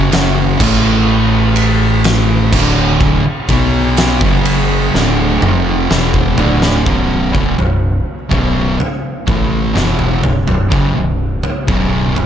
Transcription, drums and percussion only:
0.12 snare, ride
0.60 kick, crash
1.56 ride
2.04 snare, ride
2.53 kick, crash
3.01 kick
3.49 kick, ride
3.97 snare, ride
4.21 kick
4.45 ride
4.95 snare
5.42 mid tom
5.91 snare
6.14 kick
6.38 floor tom
6.62 snare
6.86 kick, floor tom
7.35 kick
7.59 floor tom
8.31 kick, floor tom
8.80 floor tom
9.28 kick, floor tom
9.76 snare, mid tom
9.99 floor tom
10.24 floor tom
10.48 floor tom
10.72 kick, floor tom
11.43 floor tom
11.68 kick
12.16 floor tom

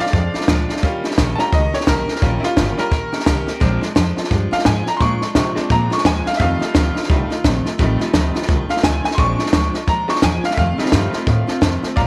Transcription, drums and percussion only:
0.06 snare
0.13 kick, snare
0.34 snare
0.41 snare
0.48 kick, snare, hi-hat pedal
0.69 snare
0.76 snare
0.83 kick, snare
1.04 snare
1.11 snare
1.18 kick, snare, hi-hat pedal
1.39 snare
1.52 kick, snare
1.73 snare
1.81 snare
1.87 kick, snare, hi-hat pedal
2.08 snare
2.16 snare
2.22 kick, snare
2.43 snare
2.57 kick, snare, hi-hat pedal
2.78 snare
2.92 kick, snare
3.13 snare
3.20 snare
3.26 kick, snare, hi-hat pedal
3.47 snare
3.61 kick, snare
3.82 snare
3.96 kick, snare, hi-hat pedal
4.17 snare
4.24 snare
4.31 kick, snare
4.52 snare
4.59 snare
4.65 kick, snare, hi-hat pedal
4.87 snare
5.00 kick, snare
5.21 snare
5.35 kick, snare, hi-hat pedal
5.56 snare
5.70 kick, snare
5.91 snare
5.98 snare
6.05 kick, snare, hi-hat pedal
6.26 snare
6.33 snare
6.40 kick, snare
6.61 snare
6.75 kick, snare, hi-hat pedal
6.96 snare
7.03 snare
7.10 kick, snare
7.31 snare
7.44 kick, snare, hi-hat pedal
7.66 snare
7.79 kick, snare
8.00 snare
8.14 kick, snare, hi-hat pedal
8.35 snare
8.42 snare
8.49 kick, snare
8.69 snare
8.77 snare
8.83 kick, snare, hi-hat pedal
9.04 snare
9.11 snare
9.18 kick, snare
9.39 snare
9.46 snare
9.53 kick, snare, hi-hat pedal
9.74 snare
9.87 kick, snare
10.09 snare
10.16 snare
10.22 kick, snare, hi-hat pedal
10.44 snare
10.51 snare
10.57 kick, snare
10.79 snare
10.86 snare
10.92 kick, snare, hi-hat pedal
11.13 snare
11.27 kick, snare
11.48 snare
11.62 kick, snare, hi-hat pedal
11.83 snare
11.97 kick, snare

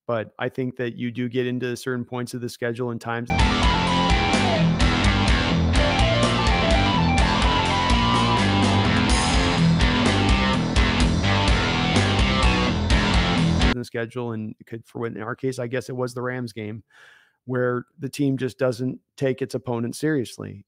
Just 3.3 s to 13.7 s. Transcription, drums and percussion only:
3.39 kick, crash
3.63 kick
3.87 crash
4.10 kick
4.33 snare, crash
4.80 kick, crash
5.04 kick
5.28 kick, crash
5.75 kick, crash
5.99 kick
6.23 snare, crash
6.47 kick
6.71 kick, crash
7.18 kick, crash
7.42 kick
7.65 crash
7.90 kick
8.14 snare
8.37 snare
8.63 snare
8.73 mid tom
8.85 floor tom
8.97 floor tom
9.10 kick, crash
9.34 kick
9.58 crash
9.81 kick
10.06 snare, crash
10.29 kick
10.53 crash
10.76 kick
11.00 kick, crash
11.48 kick, crash
11.96 snare, crash
12.19 kick
12.43 kick, crash
12.90 kick, crash
13.14 kick
13.37 crash
13.62 kick

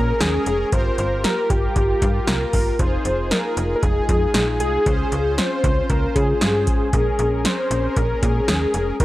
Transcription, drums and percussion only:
0.20 snare, closed hi-hat
0.46 closed hi-hat
0.72 kick, closed hi-hat
0.98 closed hi-hat
1.24 snare, closed hi-hat
1.50 kick, closed hi-hat
1.76 kick, closed hi-hat
2.02 kick, closed hi-hat
2.27 snare, closed hi-hat
2.53 kick, open hi-hat
2.79 kick, closed hi-hat
3.05 closed hi-hat
3.31 snare, closed hi-hat
3.57 closed hi-hat
3.83 kick, closed hi-hat
4.09 kick, closed hi-hat
4.34 snare, closed hi-hat
4.60 closed hi-hat
4.86 kick, closed hi-hat
5.12 closed hi-hat
5.38 snare, closed hi-hat
5.64 kick, closed hi-hat
5.90 kick, closed hi-hat
6.16 kick, closed hi-hat
6.41 snare, closed hi-hat
6.67 kick, closed hi-hat
6.93 kick, closed hi-hat
7.19 closed hi-hat
7.45 snare, closed hi-hat
7.71 closed hi-hat
7.96 kick, closed hi-hat
8.23 kick, closed hi-hat
8.48 snare, closed hi-hat
8.74 closed hi-hat
9.00 kick, closed hi-hat

